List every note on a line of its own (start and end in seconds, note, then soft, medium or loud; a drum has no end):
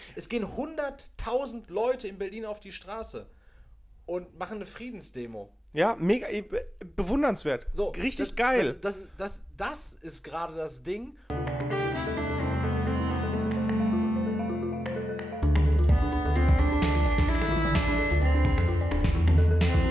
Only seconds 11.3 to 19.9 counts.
11.30 11.67 D2 medium
11.30 11.67 C3 medium
11.30 11.67 D3 medium
11.30 11.67 F3 medium
11.30 11.43 B3 medium
11.37 11.41 F4 medium
11.47 11.56 D5 loud
11.47 finger snap medium
11.60 11.67 D4 medium
11.60 finger snap soft
11.70 13.55 E2 medium
11.70 15.39 C3 medium
11.70 15.39 G3 medium
11.70 15.39 A3 medium
11.70 11.92 G4 loud
11.70 11.75 A4 medium
11.83 11.87 E4 medium
11.94 11.99 C4 medium
11.94 12.18 E4 loud
12.07 12.13 A4 medium
12.17 12.42 D4 medium
12.17 12.25 A4 medium
12.30 12.34 A4 medium
12.40 12.65 C4 medium
12.40 12.45 E4 medium
12.53 12.57 C4 medium
12.63 12.88 B3 medium
12.63 12.72 A4 loud
12.77 12.83 A4 medium
12.87 13.12 C4 medium
12.87 12.92 A4 loud
13.00 13.04 E4 medium
13.10 13.35 B3 medium
13.10 13.15 C4 medium
13.23 13.30 A4 medium
13.33 14.96 A3 medium
13.33 13.42 A4 loud
13.46 13.50 A4 medium
13.51 finger snap medium
13.56 15.41 F2 medium
13.56 13.62 C5 medium
13.69 13.73 A4 medium
13.69 finger snap medium
13.80 13.88 F5 medium
13.93 13.99 F4 loud
14.03 14.08 F4 medium
14.16 14.20 C5 medium
14.26 14.31 A4 medium
14.39 14.46 F5 loud
14.49 14.58 F4 medium
14.63 14.66 F4 medium
14.73 14.81 F5 medium
14.86 14.92 C5 loud
14.86 finger snap medium
14.96 15.08 A4 medium
15.09 15.19 A4 loud
15.19 finger snap medium
15.32 15.39 F5 medium
15.42 15.97 D2 loud
15.42 15.51 D4 medium
15.42 closed hi-hat medium
15.55 15.60 D4 loud
15.55 finger snap medium
15.55 high tom medium
15.66 15.71 A4 medium
15.66 closed hi-hat soft
15.72 closed hi-hat soft
15.79 15.83 F4 medium
15.79 closed hi-hat medium
15.84 closed hi-hat medium
15.89 16.37 B3 medium
15.89 15.97 D5 loud
15.89 kick loud
15.89 closed hi-hat medium
16.02 16.09 D4 loud
16.12 16.17 D4 loud
16.12 closed hi-hat medium
16.25 16.67 D2 medium
16.25 16.29 A4 medium
16.25 closed hi-hat medium
16.35 16.60 C4 loud
16.35 16.41 F4 medium
16.35 closed hi-hat medium
16.49 16.55 D5 medium
16.49 kick loud
16.49 closed hi-hat soft
16.59 17.30 D4 loud
16.59 16.67 D4 loud
16.59 closed hi-hat medium
16.72 16.76 D4 loud
16.72 closed hi-hat medium
16.82 17.07 D2 medium
16.82 16.87 A4 medium
16.82 snare loud
16.82 closed hi-hat medium
16.95 16.99 F4 medium
16.95 finger snap soft
16.95 closed hi-hat soft
17.00 finger snap soft
17.05 18.07 A1 medium
17.05 17.14 D5 loud
17.05 finger snap soft
17.05 closed hi-hat medium
17.12 finger snap soft
17.18 17.25 D4 loud
17.18 finger snap soft
17.18 kick loud
17.18 snare medium
17.18 closed hi-hat medium
17.23 finger snap soft
17.28 17.34 D4 medium
17.28 17.76 E4 loud
17.28 finger snap soft
17.28 closed hi-hat medium
17.35 finger snap soft
17.42 17.46 A4 medium
17.42 finger snap medium
17.42 high tom soft
17.48 17.57 F4 medium
17.48 closed hi-hat medium
17.48 high tom medium
17.56 high tom medium
17.65 17.71 D5 loud
17.65 closed hi-hat medium
17.65 high tom medium
17.75 18.21 D4 loud
17.75 17.83 D4 medium
17.75 kick loud
17.75 snare loud
17.75 closed hi-hat medium
17.88 17.92 D4 loud
17.98 18.03 A4 medium
17.98 closed hi-hat medium
18.11 18.53 D2 medium
18.11 18.15 F4 medium
18.11 closed hi-hat medium
18.21 18.87 C4 medium
18.21 18.30 D5 loud
18.21 closed hi-hat medium
18.34 18.41 D4 medium
18.45 18.50 D4 loud
18.45 finger snap medium
18.45 kick loud
18.45 closed hi-hat medium
18.58 18.88 F2 loud
18.58 18.62 A4 medium
18.58 finger snap medium
18.58 closed hi-hat medium
18.68 18.73 F4 medium
18.68 closed hi-hat medium
18.81 18.88 D5 loud
18.81 closed hi-hat soft
18.91 19.10 D1 loud
18.91 19.00 D4 loud
18.91 finger snap medium
18.91 closed hi-hat medium
19.04 19.08 D4 loud
19.04 finger snap medium
19.04 kick loud
19.04 snare medium
19.04 closed hi-hat medium
19.07 closed hi-hat soft
19.09 closed hi-hat soft
19.12 19.70 E2 loud
19.12 19.20 E4 medium
19.12 closed hi-hat soft
19.15 closed hi-hat medium
19.28 19.32 C4 medium
19.28 finger snap medium
19.28 high tom medium
19.38 19.46 A4 loud
19.38 closed hi-hat medium
19.51 19.57 A4 loud
19.61 19.91 C4 medium
19.61 19.66 A4 loud
19.61 snare loud
19.61 closed hi-hat medium
19.74 19.78 E4 medium
19.74 kick loud
19.84 19.89 C4 medium
19.84 closed hi-hat soft